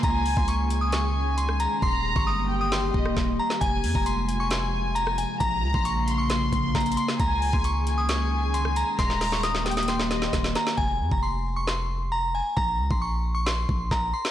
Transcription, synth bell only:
\new Staff \with { instrumentName = "Synth bell" } { \time 4/4 \key f \minor \tempo 4 = 134 bes''8. c'''16 des'''8. ees'''16 des'''4 c'''8 bes''8 | c'''8. des'''16 ees'''8. ees'''16 c'''4. bes''8 | aes''8. bes''16 c'''8. des'''16 c'''4 bes''8 aes''8 | bes''8. c'''16 des'''8. des'''16 c'''4 bes''8 c'''8 |
bes''8. c'''16 des'''8. ees'''16 des'''4 c'''8 bes''8 | c'''8. des'''16 ees'''8. ees'''16 c'''4. bes''8 | aes''8. bes''16 c'''8. des'''16 c'''4 bes''8 aes''8 | bes''8. c'''16 des'''8. des'''16 c'''4 bes''8 c'''8 | }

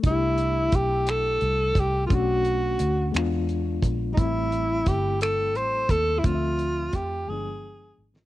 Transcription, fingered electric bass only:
\new Staff \with { instrumentName = "Fingered electric bass" } { \clef bass \time 6/8 \key c \major \tempo 4. = 58 c,4 b,,4 c,8 c,8 | b,,4 d,8 e,4 bes,,8 | a,,4 g,,4 a,,8 ees,8 | d,4 f,8 g,,4 aes,,8 | }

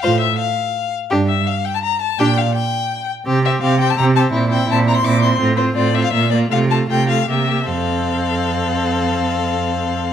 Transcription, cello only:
\new Staff \with { instrumentName = "Cello" } { \clef bass \time 3/4 \key f \major \tempo 4 = 166 a,4 r2 | g,4 r2 | bes,4 r2 | c4 c4 c4 |
bes,4 bes,4 bes,4 | a,4 a,4 bes,4 | c4 c4 c4 | f,2.~ |
f,2. | }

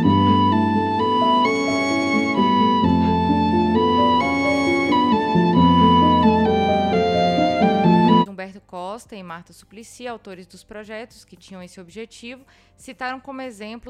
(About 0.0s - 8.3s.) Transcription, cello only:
\new Staff \with { instrumentName = "Cello" } { \time 6/8 \key d \lydian \tempo 4. = 43 b8 a8 b8 cis'4 b8 | a4 b8 cis'8. b16 a8 | b8. a16 g8 f8. g16 a16 b16 | }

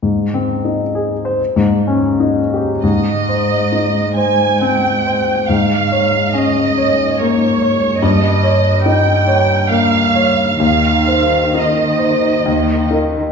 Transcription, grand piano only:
\new Staff \with { instrumentName = "Grand piano" } { \time 3/4 \key aes \major \tempo 4 = 67 \tuplet 3/2 { aes,8 c'8 ees'8 aes'8 c''16 r16 aes,8 des'8 ees'8 g'8 } | aes,8 c''8 ees'8 c''8 c'8 c''8 | aes,8 des''8 des'8 des''8 bes8 des''8 | g,8 des''8 ees'8 des''8 bes8 des''8 |
ees,8 c''8 ees'8 c''8 ees,8 <ees' bes'>8 | }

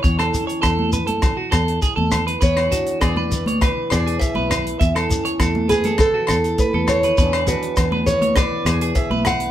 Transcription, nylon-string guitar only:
\new Staff \with { instrumentName = "Nylon-string guitar" } { \clef bass \time 4/4 \key e \mixolydian \tempo 4 = 101 << { r8 cis'2.~ cis'8 | r8 d'8 b2. | r8 cis'8 a2. | <e d' gis'>8 d'8 b2. | } \\ { e,2~ e,8 e,4. | e,4. e4 b,4. | e,4. e4 e,4. | e,4. e4 b,4. | } >> }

